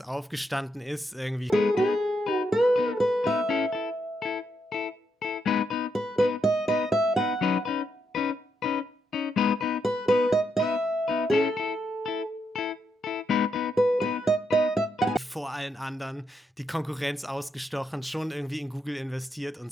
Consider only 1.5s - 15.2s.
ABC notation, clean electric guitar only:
X:1
M:4/4
L:1/8
Q:1/4=123
K:G#phr
V:1 name="Clean electric guitar"
[G,B,DB] [B,DB] z [DB] z [B,DB] z [B,DB] | [CEA] [EA] z [EA] z [EA] z [EA] | [G,B,DB] [B,DB] z [B,DB] z [B,DB] z [B,DB] | [F,CDB] [CDB] z [CDB] z [CDB] z [CD] |
[G,B,DB] [B,DB] z [B,DB] z [B,DB] z [B,DB] | [CEA] [EA] z [EA] z [EA] z [EA] | [G,B,DB] [B,DB] z [B,DB] z [B,DB] z [B,DB] |]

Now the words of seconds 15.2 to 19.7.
vor allen anderen, die Konkurrenz ausgestochen, schon irgendwie in Google investiert und